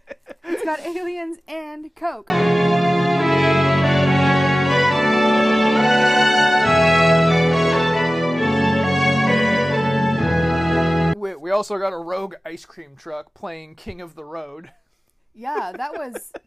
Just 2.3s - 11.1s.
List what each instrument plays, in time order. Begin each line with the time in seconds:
Already playing: double bass section F1, cello section F2, trombone section C#3 G#3, french horn section C#4 G#4
2.32 violin section F4 F5, oboe F4, trumpet F4, flute G#4, viola section C#5
2.77 viola section G#4
3.19 double bass section F#1, cello section F#2, trombone section A3, violin section E4 E5, oboe E4, trumpet E4, french horn section F#4, flute G#4, viola section A4
3.62 viola section C#5
3.82 violin section D4 D5, oboe D4, trumpet D4, flute F#4
4.04 oboe C#4, trumpet C#4, violin section C#4 C#5, flute F#4
4.68 oboe B4, violin section B4 B5, trumpet B4, flute D5
4.90 double bass section D2, cello section D2, trombone section D3 F#3, french horn section B3 F#4, oboe A4, violin section A4 A5, trumpet A4, flute D5, viola section D5
5.33 viola section C#5
5.76 trombone section D3 F#3, french horn section B3 F#4, viola section B4, oboe F#5, violin section F#5 F#6, trumpet F#5, flute A5
6.21 viola section A4
6.62 double bass section E1, cello section E2, timpani E2, french horn section B3 G#4, viola section C#5, oboe E5, violin section E5 E6, trumpet E5, flute G#5
6.66 trombone section B2 E3
7.08 viola section B4
7.29 violin section D5 D6, oboe D5, trumpet D5, flute F#5
7.51 oboe C#5, trumpet C#5, violin section C#5 C#6, flute E5
7.72 oboe A4, trumpet A4, violin section A4 A5, flute C#5
7.93 trombone section B2 E3, french horn section B3 G#4, oboe B4, trumpet B4, violin section B4 B5, viola section D5, flute E5
8.37 double bass section F#1, cello section F#2, trombone section C#3 F#3, french horn section A3 A4, oboe A4, violin section A4 A5, trumpet A4, viola section C#5, flute C#5
8.82 trombone section C#3 F#3, french horn section A3 A4, oboe C#5, violin section C#5 C#6, trumpet C#5, flute F#5
9.26 oboe B4, trumpet B4, violin section B4 B5, flute D5
9.72 trombone section C#3 F#3, french horn section A3 A4, viola section A4, oboe A4, trumpet A4, violin section A4 A5, flute C#5
10.18 double bass section E1, cello section E2, timpani E2, trombone section B2 E3, french horn section B3 E4, oboe G#4, violin section G#4 G#5, trumpet G#4, flute B4, viola section E5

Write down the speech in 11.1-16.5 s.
we, we also got a rogue ice cream truck playing king of the road Yeah, that was